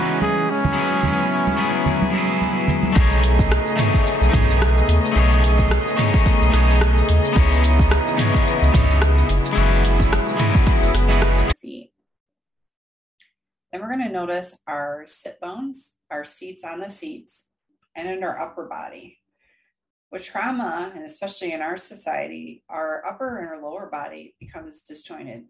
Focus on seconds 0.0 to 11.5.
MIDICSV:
0, 0, Header, 1, 6, 480
1, 0, Start_track
1, 0, Tempo, 550459
1, 658, Time_signature, 4, 2, 24, 8
1, 10055, End_track
2, 0, Start_track
2, 0, Title_t, "Flugelhorn"
2, 0, Program_c, 0, 56
2, 0, Note_on_c, 0, 66, 77
2, 171, Note_off_c, 0, 66, 0
2, 192, Note_on_c, 0, 68, 91
2, 435, Note_on_c, 0, 61, 91
2, 448, Note_off_c, 0, 68, 0
2, 2107, Note_off_c, 0, 61, 0
2, 10055, End_track
3, 0, Start_track
3, 0, Title_t, "Clean electric guitar"
3, 0, Program_c, 1, 27
3, 0, Note_on_c, 1, 52, 71
3, 0, Note_on_c, 1, 61, 68
3, 0, Note_on_c, 1, 63, 65
3, 0, Note_on_c, 1, 71, 81
3, 398, Note_off_c, 1, 52, 0
3, 404, Note_off_c, 1, 61, 0
3, 409, Note_off_c, 1, 63, 0
3, 415, Note_off_c, 1, 71, 0
3, 633, Note_on_c, 1, 54, 91
3, 653, Note_on_c, 1, 59, 80
3, 671, Note_on_c, 1, 64, 77
3, 695, Note_on_c, 1, 68, 99
3, 1341, Note_off_c, 1, 54, 0
3, 1351, Note_off_c, 1, 59, 0
3, 1360, Note_off_c, 1, 64, 0
3, 1367, Note_on_c, 1, 54, 78
3, 1372, Note_off_c, 1, 68, 0
3, 1376, Note_on_c, 1, 59, 74
3, 1388, Note_on_c, 1, 64, 77
3, 1398, Note_on_c, 1, 68, 84
3, 1823, Note_off_c, 1, 54, 0
3, 1832, Note_off_c, 1, 59, 0
3, 1833, Note_on_c, 1, 54, 72
3, 1838, Note_off_c, 1, 64, 0
3, 1843, Note_off_c, 1, 68, 0
3, 1854, Note_on_c, 1, 59, 67
3, 1873, Note_on_c, 1, 64, 70
3, 1895, Note_on_c, 1, 68, 80
3, 2541, Note_off_c, 1, 54, 0
3, 2547, Note_off_c, 1, 59, 0
3, 2551, Note_on_c, 1, 57, 101
3, 2561, Note_off_c, 1, 64, 0
3, 2572, Note_off_c, 1, 68, 0
3, 2574, Note_on_c, 1, 63, 92
3, 2592, Note_on_c, 1, 68, 91
3, 2614, Note_on_c, 1, 73, 109
3, 3260, Note_off_c, 1, 57, 0
3, 3271, Note_off_c, 1, 63, 0
3, 3280, Note_off_c, 1, 68, 0
3, 3280, Note_on_c, 1, 57, 91
3, 3289, Note_on_c, 1, 63, 87
3, 3291, Note_off_c, 1, 73, 0
3, 3301, Note_on_c, 1, 68, 78
3, 3311, Note_on_c, 1, 73, 98
3, 3731, Note_off_c, 1, 57, 0
3, 3742, Note_on_c, 1, 57, 83
3, 3749, Note_off_c, 1, 63, 0
3, 3755, Note_off_c, 1, 68, 0
3, 3760, Note_off_c, 1, 73, 0
3, 3763, Note_on_c, 1, 63, 77
3, 3786, Note_on_c, 1, 68, 74
3, 3804, Note_on_c, 1, 73, 90
3, 4455, Note_off_c, 1, 57, 0
3, 4464, Note_on_c, 1, 57, 102
3, 4466, Note_off_c, 1, 63, 0
3, 4477, Note_off_c, 1, 68, 0
3, 4486, Note_off_c, 1, 73, 0
3, 4486, Note_on_c, 1, 63, 95
3, 4504, Note_on_c, 1, 68, 94
3, 4528, Note_on_c, 1, 73, 107
3, 5177, Note_off_c, 1, 57, 0
3, 5187, Note_off_c, 1, 63, 0
3, 5197, Note_off_c, 1, 68, 0
3, 5203, Note_on_c, 1, 57, 94
3, 5208, Note_off_c, 1, 73, 0
3, 5210, Note_on_c, 1, 63, 83
3, 5220, Note_on_c, 1, 68, 86
3, 5233, Note_on_c, 1, 73, 102
3, 5655, Note_off_c, 1, 57, 0
3, 5665, Note_on_c, 1, 57, 85
3, 5669, Note_off_c, 1, 63, 0
3, 5675, Note_off_c, 1, 68, 0
3, 5681, Note_off_c, 1, 73, 0
3, 5686, Note_on_c, 1, 63, 79
3, 5709, Note_on_c, 1, 68, 75
3, 5726, Note_on_c, 1, 73, 95
3, 6377, Note_off_c, 1, 57, 0
3, 6387, Note_off_c, 1, 63, 0
3, 6388, Note_on_c, 1, 59, 102
3, 6399, Note_off_c, 1, 68, 0
3, 6407, Note_off_c, 1, 73, 0
3, 6410, Note_on_c, 1, 63, 100
3, 6430, Note_on_c, 1, 64, 92
3, 6451, Note_on_c, 1, 73, 114
3, 7099, Note_off_c, 1, 59, 0
3, 7109, Note_off_c, 1, 63, 0
3, 7119, Note_off_c, 1, 64, 0
3, 7124, Note_on_c, 1, 59, 91
3, 7130, Note_off_c, 1, 73, 0
3, 7132, Note_on_c, 1, 63, 88
3, 7144, Note_on_c, 1, 64, 82
3, 7153, Note_on_c, 1, 73, 105
3, 7587, Note_off_c, 1, 59, 0
3, 7591, Note_off_c, 1, 63, 0
3, 7597, Note_off_c, 1, 64, 0
3, 7601, Note_off_c, 1, 73, 0
3, 7607, Note_on_c, 1, 59, 88
3, 7617, Note_on_c, 1, 63, 75
3, 7627, Note_on_c, 1, 64, 75
3, 7639, Note_on_c, 1, 73, 96
3, 8080, Note_off_c, 1, 59, 0
3, 8085, Note_off_c, 1, 63, 0
3, 8090, Note_off_c, 1, 64, 0
3, 8097, Note_off_c, 1, 73, 0
3, 8306, Note_on_c, 1, 56, 106
3, 8328, Note_on_c, 1, 64, 98
3, 8351, Note_on_c, 1, 66, 96
3, 8372, Note_on_c, 1, 71, 112
3, 9018, Note_off_c, 1, 56, 0
3, 9029, Note_off_c, 1, 64, 0
3, 9040, Note_off_c, 1, 66, 0
3, 9043, Note_on_c, 1, 56, 92
3, 9050, Note_off_c, 1, 71, 0
3, 9055, Note_on_c, 1, 64, 88
3, 9065, Note_on_c, 1, 66, 86
3, 9074, Note_on_c, 1, 71, 99
3, 9506, Note_off_c, 1, 56, 0
3, 9512, Note_off_c, 1, 64, 0
3, 9517, Note_off_c, 1, 66, 0
3, 9522, Note_off_c, 1, 71, 0
3, 9665, Note_on_c, 1, 56, 86
3, 9674, Note_on_c, 1, 64, 79
3, 9686, Note_on_c, 1, 66, 82
3, 9697, Note_on_c, 1, 71, 100
3, 9989, Note_off_c, 1, 56, 0
3, 9993, Note_off_c, 1, 64, 0
3, 9999, Note_off_c, 1, 66, 0
3, 10005, Note_off_c, 1, 71, 0
3, 10010, Note_on_c, 1, 56, 94
3, 10021, Note_on_c, 1, 64, 89
3, 10055, Note_off_c, 1, 56, 0
3, 10055, Note_off_c, 1, 64, 0
3, 10055, End_track
4, 0, Start_track
4, 0, Title_t, "String section"
4, 0, Program_c, 2, 48
4, 0, Note_on_c, 2, 49, 65
4, 0, Note_on_c, 2, 52, 65
4, 0, Note_on_c, 2, 56, 66
4, 0, Note_on_c, 2, 59, 64
4, 0, Note_on_c, 2, 75, 73
4, 383, Note_off_c, 2, 75, 0
4, 397, Note_off_c, 2, 59, 0
4, 398, Note_off_c, 2, 52, 0
4, 418, Note_on_c, 2, 64, 73
4, 419, Note_on_c, 2, 54, 66
4, 421, Note_on_c, 2, 59, 61
4, 2540, Note_off_c, 2, 56, 0
4, 2543, Note_off_c, 2, 49, 0
4, 2557, Note_off_c, 2, 54, 0
4, 2557, Note_off_c, 2, 64, 0
4, 2558, Note_off_c, 2, 59, 0
4, 2579, Note_on_c, 2, 75, 80
4, 2583, Note_on_c, 2, 57, 72
4, 2584, Note_on_c, 2, 68, 75
4, 2585, Note_on_c, 2, 49, 74
4, 2585, Note_on_c, 2, 59, 73
4, 6386, Note_off_c, 2, 57, 0
4, 6387, Note_off_c, 2, 59, 0
4, 6408, Note_on_c, 2, 59, 72
4, 6413, Note_on_c, 2, 52, 68
4, 8064, Note_off_c, 2, 75, 0
4, 8067, Note_off_c, 2, 68, 0
4, 8076, Note_off_c, 2, 59, 0
4, 8079, Note_off_c, 2, 52, 0
4, 8107, Note_on_c, 2, 59, 75
4, 8108, Note_on_c, 2, 64, 86
4, 8109, Note_on_c, 2, 54, 74
4, 8111, Note_on_c, 2, 68, 71
4, 10055, Note_off_c, 2, 49, 0
4, 10055, Note_off_c, 2, 54, 0
4, 10055, Note_off_c, 2, 59, 0
4, 10055, Note_off_c, 2, 64, 0
4, 10055, Note_off_c, 2, 68, 0
4, 10055, End_track
5, 0, Start_track
5, 0, Title_t, "Sub bass"
5, 0, Program_c, 3, 38
5, 2579, Note_on_c, 3, 35, 97
5, 3125, Note_off_c, 3, 35, 0
5, 3669, Note_on_c, 3, 35, 94
5, 3742, Note_off_c, 3, 35, 0
5, 3779, Note_on_c, 3, 35, 105
5, 4205, Note_off_c, 3, 35, 0
5, 4254, Note_on_c, 3, 39, 96
5, 4349, Note_off_c, 3, 39, 0
5, 4493, Note_on_c, 3, 35, 100
5, 5041, Note_off_c, 3, 35, 0
5, 5592, Note_on_c, 3, 35, 91
5, 5664, Note_off_c, 3, 35, 0
5, 5692, Note_on_c, 3, 35, 97
5, 6122, Note_off_c, 3, 35, 0
5, 6180, Note_on_c, 3, 39, 99
5, 6272, Note_off_c, 3, 39, 0
5, 6416, Note_on_c, 3, 37, 103
5, 6963, Note_off_c, 3, 37, 0
5, 7512, Note_on_c, 3, 37, 86
5, 7584, Note_off_c, 3, 37, 0
5, 7622, Note_on_c, 3, 37, 107
5, 8047, Note_off_c, 3, 37, 0
5, 8100, Note_on_c, 3, 30, 90
5, 8192, Note_off_c, 3, 30, 0
5, 8340, Note_on_c, 3, 30, 101
5, 8885, Note_off_c, 3, 30, 0
5, 9434, Note_on_c, 3, 30, 87
5, 9505, Note_off_c, 3, 30, 0
5, 9535, Note_on_c, 3, 30, 102
5, 9963, Note_off_c, 3, 30, 0
5, 10021, Note_on_c, 3, 35, 91
5, 10055, Note_off_c, 3, 35, 0
5, 10055, End_track
6, 0, Start_track
6, 0, Title_t, "Drums"
6, 80, Note_on_c, 9, 82, 30
6, 167, Note_off_c, 9, 82, 0
6, 181, Note_on_c, 9, 82, 40
6, 186, Note_on_c, 9, 63, 63
6, 268, Note_off_c, 9, 82, 0
6, 274, Note_off_c, 9, 63, 0
6, 321, Note_on_c, 9, 82, 21
6, 408, Note_off_c, 9, 82, 0
6, 423, Note_on_c, 9, 82, 69
6, 510, Note_off_c, 9, 82, 0
6, 559, Note_on_c, 9, 82, 30
6, 562, Note_on_c, 9, 64, 71
6, 563, Note_on_c, 9, 63, 78
6, 570, Note_on_c, 9, 62, 44
6, 646, Note_off_c, 9, 82, 0
6, 649, Note_off_c, 9, 64, 0
6, 650, Note_off_c, 9, 63, 0
6, 657, Note_off_c, 9, 62, 0
6, 667, Note_on_c, 9, 82, 40
6, 754, Note_off_c, 9, 82, 0
6, 804, Note_on_c, 9, 82, 20
6, 891, Note_off_c, 9, 82, 0
6, 897, Note_on_c, 9, 63, 83
6, 900, Note_on_c, 9, 62, 48
6, 902, Note_on_c, 9, 64, 71
6, 907, Note_on_c, 9, 82, 74
6, 984, Note_off_c, 9, 63, 0
6, 987, Note_off_c, 9, 62, 0
6, 989, Note_off_c, 9, 64, 0
6, 994, Note_off_c, 9, 82, 0
6, 1044, Note_on_c, 9, 82, 32
6, 1131, Note_off_c, 9, 82, 0
6, 1144, Note_on_c, 9, 82, 41
6, 1232, Note_off_c, 9, 82, 0
6, 1281, Note_on_c, 9, 62, 55
6, 1281, Note_on_c, 9, 63, 59
6, 1286, Note_on_c, 9, 82, 20
6, 1368, Note_off_c, 9, 62, 0
6, 1369, Note_off_c, 9, 63, 0
6, 1373, Note_off_c, 9, 82, 0
6, 1384, Note_on_c, 9, 82, 69
6, 1472, Note_off_c, 9, 82, 0
6, 1522, Note_on_c, 9, 82, 31
6, 1609, Note_off_c, 9, 82, 0
6, 1620, Note_on_c, 9, 64, 64
6, 1627, Note_on_c, 9, 82, 42
6, 1707, Note_off_c, 9, 64, 0
6, 1714, Note_off_c, 9, 82, 0
6, 1761, Note_on_c, 9, 63, 90
6, 1765, Note_on_c, 9, 82, 20
6, 1848, Note_off_c, 9, 63, 0
6, 1852, Note_off_c, 9, 82, 0
6, 1868, Note_on_c, 9, 82, 71
6, 1955, Note_off_c, 9, 82, 0
6, 2003, Note_on_c, 9, 82, 30
6, 2090, Note_off_c, 9, 82, 0
6, 2105, Note_on_c, 9, 63, 57
6, 2108, Note_on_c, 9, 82, 39
6, 2192, Note_off_c, 9, 63, 0
6, 2196, Note_off_c, 9, 82, 0
6, 2246, Note_on_c, 9, 82, 21
6, 2333, Note_off_c, 9, 82, 0
6, 2334, Note_on_c, 9, 64, 73
6, 2346, Note_on_c, 9, 82, 72
6, 2421, Note_off_c, 9, 64, 0
6, 2433, Note_off_c, 9, 82, 0
6, 2466, Note_on_c, 9, 63, 82
6, 2480, Note_on_c, 9, 82, 28
6, 2553, Note_off_c, 9, 63, 0
6, 2568, Note_off_c, 9, 82, 0
6, 2582, Note_on_c, 9, 36, 109
6, 2584, Note_on_c, 9, 82, 42
6, 2669, Note_off_c, 9, 36, 0
6, 2671, Note_off_c, 9, 82, 0
6, 2723, Note_on_c, 9, 82, 21
6, 2810, Note_off_c, 9, 82, 0
6, 2821, Note_on_c, 9, 42, 98
6, 2826, Note_on_c, 9, 82, 78
6, 2909, Note_off_c, 9, 42, 0
6, 2913, Note_off_c, 9, 82, 0
6, 2957, Note_on_c, 9, 36, 100
6, 2963, Note_on_c, 9, 82, 34
6, 3044, Note_off_c, 9, 36, 0
6, 3051, Note_off_c, 9, 82, 0
6, 3066, Note_on_c, 9, 37, 103
6, 3070, Note_on_c, 9, 82, 43
6, 3153, Note_off_c, 9, 37, 0
6, 3157, Note_off_c, 9, 82, 0
6, 3202, Note_on_c, 9, 82, 22
6, 3289, Note_off_c, 9, 82, 0
6, 3303, Note_on_c, 9, 42, 90
6, 3303, Note_on_c, 9, 45, 64
6, 3308, Note_on_c, 9, 82, 79
6, 3391, Note_off_c, 9, 42, 0
6, 3391, Note_off_c, 9, 45, 0
6, 3395, Note_off_c, 9, 82, 0
6, 3437, Note_on_c, 9, 36, 61
6, 3442, Note_on_c, 9, 82, 34
6, 3524, Note_off_c, 9, 36, 0
6, 3529, Note_off_c, 9, 82, 0
6, 3547, Note_on_c, 9, 82, 46
6, 3634, Note_off_c, 9, 82, 0
6, 3688, Note_on_c, 9, 82, 23
6, 3775, Note_off_c, 9, 82, 0
6, 3779, Note_on_c, 9, 36, 104
6, 3785, Note_on_c, 9, 42, 96
6, 3785, Note_on_c, 9, 45, 81
6, 3789, Note_on_c, 9, 82, 79
6, 3866, Note_off_c, 9, 36, 0
6, 3872, Note_off_c, 9, 42, 0
6, 3872, Note_off_c, 9, 45, 0
6, 3876, Note_off_c, 9, 82, 0
6, 3927, Note_on_c, 9, 82, 33
6, 4014, Note_off_c, 9, 82, 0
6, 4027, Note_on_c, 9, 37, 104
6, 4032, Note_on_c, 9, 82, 43
6, 4115, Note_off_c, 9, 37, 0
6, 4119, Note_off_c, 9, 82, 0
6, 4167, Note_on_c, 9, 82, 22
6, 4254, Note_off_c, 9, 82, 0
6, 4264, Note_on_c, 9, 42, 87
6, 4268, Note_on_c, 9, 82, 73
6, 4351, Note_off_c, 9, 42, 0
6, 4355, Note_off_c, 9, 82, 0
6, 4405, Note_on_c, 9, 82, 32
6, 4492, Note_off_c, 9, 82, 0
6, 4508, Note_on_c, 9, 82, 45
6, 4595, Note_off_c, 9, 82, 0
6, 4641, Note_on_c, 9, 82, 23
6, 4729, Note_off_c, 9, 82, 0
6, 4743, Note_on_c, 9, 42, 94
6, 4747, Note_on_c, 9, 82, 84
6, 4830, Note_off_c, 9, 42, 0
6, 4834, Note_off_c, 9, 82, 0
6, 4874, Note_on_c, 9, 36, 60
6, 4877, Note_on_c, 9, 82, 34
6, 4962, Note_off_c, 9, 36, 0
6, 4964, Note_off_c, 9, 82, 0
6, 4981, Note_on_c, 9, 37, 102
6, 4986, Note_on_c, 9, 82, 47
6, 5069, Note_off_c, 9, 37, 0
6, 5073, Note_off_c, 9, 82, 0
6, 5124, Note_on_c, 9, 82, 22
6, 5211, Note_off_c, 9, 82, 0
6, 5222, Note_on_c, 9, 42, 93
6, 5222, Note_on_c, 9, 45, 60
6, 5226, Note_on_c, 9, 82, 83
6, 5309, Note_off_c, 9, 42, 0
6, 5309, Note_off_c, 9, 45, 0
6, 5313, Note_off_c, 9, 82, 0
6, 5354, Note_on_c, 9, 36, 109
6, 5360, Note_on_c, 9, 82, 36
6, 5441, Note_off_c, 9, 36, 0
6, 5447, Note_off_c, 9, 82, 0
6, 5457, Note_on_c, 9, 36, 99
6, 5462, Note_on_c, 9, 82, 47
6, 5545, Note_off_c, 9, 36, 0
6, 5549, Note_off_c, 9, 82, 0
6, 5601, Note_on_c, 9, 82, 23
6, 5689, Note_off_c, 9, 82, 0
6, 5699, Note_on_c, 9, 37, 32
6, 5699, Note_on_c, 9, 42, 90
6, 5703, Note_on_c, 9, 82, 80
6, 5786, Note_off_c, 9, 37, 0
6, 5786, Note_off_c, 9, 42, 0
6, 5790, Note_off_c, 9, 82, 0
6, 5845, Note_on_c, 9, 82, 35
6, 5932, Note_off_c, 9, 82, 0
6, 5941, Note_on_c, 9, 37, 105
6, 5945, Note_on_c, 9, 82, 48
6, 6028, Note_off_c, 9, 37, 0
6, 6033, Note_off_c, 9, 82, 0
6, 6081, Note_on_c, 9, 82, 23
6, 6168, Note_off_c, 9, 82, 0
6, 6180, Note_on_c, 9, 42, 84
6, 6184, Note_on_c, 9, 82, 76
6, 6267, Note_off_c, 9, 42, 0
6, 6271, Note_off_c, 9, 82, 0
6, 6323, Note_on_c, 9, 82, 34
6, 6411, Note_off_c, 9, 82, 0
6, 6419, Note_on_c, 9, 36, 125
6, 6429, Note_on_c, 9, 82, 47
6, 6506, Note_off_c, 9, 36, 0
6, 6517, Note_off_c, 9, 82, 0
6, 6565, Note_on_c, 9, 82, 22
6, 6652, Note_off_c, 9, 82, 0
6, 6662, Note_on_c, 9, 42, 92
6, 6666, Note_on_c, 9, 82, 85
6, 6749, Note_off_c, 9, 42, 0
6, 6754, Note_off_c, 9, 82, 0
6, 6796, Note_on_c, 9, 36, 111
6, 6807, Note_on_c, 9, 82, 37
6, 6883, Note_off_c, 9, 36, 0
6, 6894, Note_off_c, 9, 82, 0
6, 6900, Note_on_c, 9, 37, 100
6, 6904, Note_on_c, 9, 82, 45
6, 6988, Note_off_c, 9, 37, 0
6, 6992, Note_off_c, 9, 82, 0
6, 7046, Note_on_c, 9, 82, 22
6, 7134, Note_off_c, 9, 82, 0
6, 7142, Note_on_c, 9, 42, 87
6, 7142, Note_on_c, 9, 45, 55
6, 7146, Note_on_c, 9, 82, 84
6, 7229, Note_off_c, 9, 42, 0
6, 7229, Note_off_c, 9, 45, 0
6, 7234, Note_off_c, 9, 82, 0
6, 7276, Note_on_c, 9, 36, 66
6, 7289, Note_on_c, 9, 82, 35
6, 7363, Note_off_c, 9, 36, 0
6, 7377, Note_off_c, 9, 82, 0
6, 7391, Note_on_c, 9, 82, 46
6, 7478, Note_off_c, 9, 82, 0
6, 7528, Note_on_c, 9, 82, 23
6, 7615, Note_off_c, 9, 82, 0
6, 7622, Note_on_c, 9, 36, 103
6, 7626, Note_on_c, 9, 42, 89
6, 7626, Note_on_c, 9, 45, 82
6, 7631, Note_on_c, 9, 82, 87
6, 7709, Note_off_c, 9, 36, 0
6, 7714, Note_off_c, 9, 42, 0
6, 7714, Note_off_c, 9, 45, 0
6, 7718, Note_off_c, 9, 82, 0
6, 7766, Note_on_c, 9, 82, 35
6, 7853, Note_off_c, 9, 82, 0
6, 7862, Note_on_c, 9, 37, 105
6, 7866, Note_on_c, 9, 82, 46
6, 7949, Note_off_c, 9, 37, 0
6, 7953, Note_off_c, 9, 82, 0
6, 8004, Note_on_c, 9, 82, 23
6, 8091, Note_off_c, 9, 82, 0
6, 8103, Note_on_c, 9, 42, 82
6, 8108, Note_on_c, 9, 82, 78
6, 8191, Note_off_c, 9, 42, 0
6, 8195, Note_off_c, 9, 82, 0
6, 8245, Note_on_c, 9, 82, 35
6, 8332, Note_off_c, 9, 82, 0
6, 8350, Note_on_c, 9, 82, 44
6, 8437, Note_off_c, 9, 82, 0
6, 8490, Note_on_c, 9, 82, 21
6, 8577, Note_off_c, 9, 82, 0
6, 8587, Note_on_c, 9, 42, 88
6, 8591, Note_on_c, 9, 82, 80
6, 8674, Note_off_c, 9, 42, 0
6, 8678, Note_off_c, 9, 82, 0
6, 8719, Note_on_c, 9, 36, 64
6, 8732, Note_on_c, 9, 82, 35
6, 8806, Note_off_c, 9, 36, 0
6, 8819, Note_off_c, 9, 82, 0
6, 8830, Note_on_c, 9, 37, 101
6, 8835, Note_on_c, 9, 82, 46
6, 8918, Note_off_c, 9, 37, 0
6, 8922, Note_off_c, 9, 82, 0
6, 8968, Note_on_c, 9, 82, 22
6, 9055, Note_off_c, 9, 82, 0
6, 9064, Note_on_c, 9, 42, 83
6, 9064, Note_on_c, 9, 45, 60
6, 9069, Note_on_c, 9, 82, 82
6, 9152, Note_off_c, 9, 42, 0
6, 9152, Note_off_c, 9, 45, 0
6, 9156, Note_off_c, 9, 82, 0
6, 9199, Note_on_c, 9, 36, 110
6, 9206, Note_on_c, 9, 82, 35
6, 9286, Note_off_c, 9, 36, 0
6, 9293, Note_off_c, 9, 82, 0
6, 9302, Note_on_c, 9, 36, 107
6, 9308, Note_on_c, 9, 82, 47
6, 9390, Note_off_c, 9, 36, 0
6, 9395, Note_off_c, 9, 82, 0
6, 9448, Note_on_c, 9, 82, 22
6, 9535, Note_off_c, 9, 82, 0
6, 9545, Note_on_c, 9, 37, 31
6, 9545, Note_on_c, 9, 42, 88
6, 9549, Note_on_c, 9, 82, 80
6, 9632, Note_off_c, 9, 37, 0
6, 9632, Note_off_c, 9, 42, 0
6, 9636, Note_off_c, 9, 82, 0
6, 9687, Note_on_c, 9, 82, 35
6, 9774, Note_off_c, 9, 82, 0
6, 9783, Note_on_c, 9, 37, 93
6, 9787, Note_on_c, 9, 82, 45
6, 9870, Note_off_c, 9, 37, 0
6, 9875, Note_off_c, 9, 82, 0
6, 9926, Note_on_c, 9, 82, 24
6, 10013, Note_off_c, 9, 82, 0
6, 10027, Note_on_c, 9, 42, 81
6, 10055, Note_off_c, 9, 42, 0
6, 10055, End_track
0, 0, End_of_file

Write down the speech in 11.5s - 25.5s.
feet. Then we're going to notice our sit bones, our seats on the seats, and in our upper body with trauma, and especially in our society, our upper and our lower body becomes disjointed.